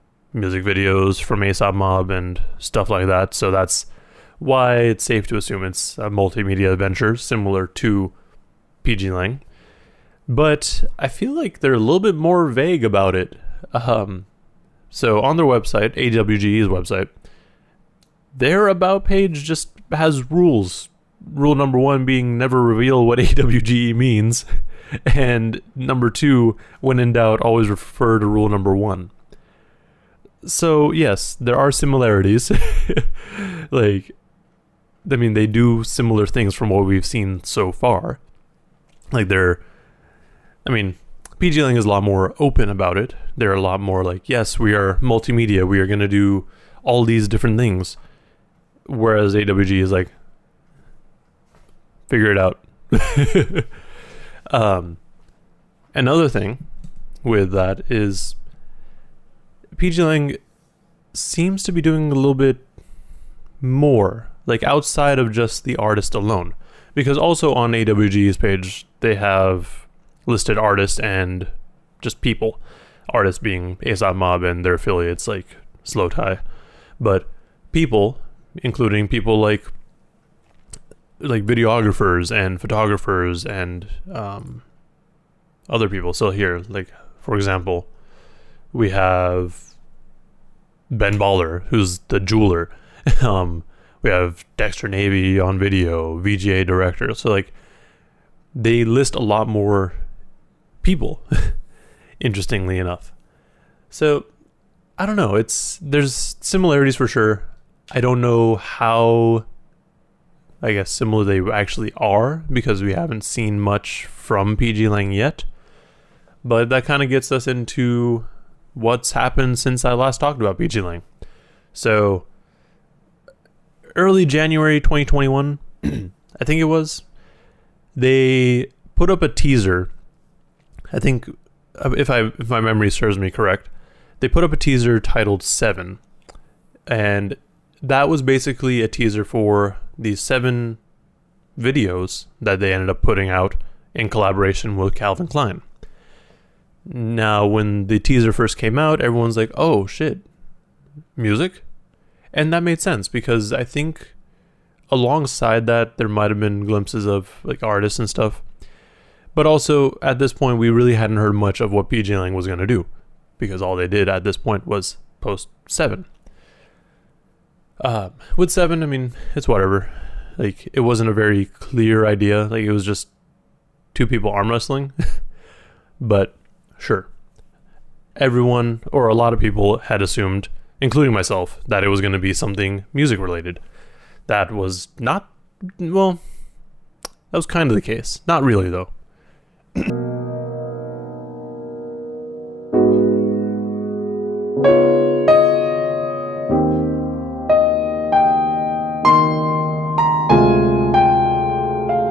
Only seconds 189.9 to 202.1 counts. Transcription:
grand piano
Already playing: B2 F#3 A#3 D#4
192.73 G#2 G#3 B3 F#4
194.56 C#3 B3
194.63 D#4 C#5
194.68 F4
195.28 D#5
196.49 D#2 D#3 C4 G4
197.49 D#5
198.12 G5
199.03 D#3 A#3 D#4 C6
199.98 A#5
200.29 D2 C3 G#3 F4 G#5
200.94 G5
201.89 F5

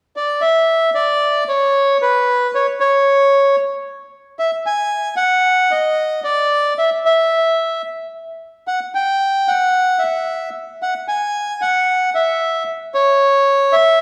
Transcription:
bandoneon
0.16 D5
0.41 E5
0.95 D5
1.49 C#5
2.02 B4
2.55 C#5
2.80 C#5
4.39 E5
4.66 G#5
5.17 F#5
5.71 D#5
6.24 D5
6.78 E5
7.05 E5
8.68 F#5
8.95 G5
9.48 F#5
9.99 E5
10.82 F#5
11.08 G#5
11.61 F#5
12.15 E5
12.94 C#5
13.73 E5

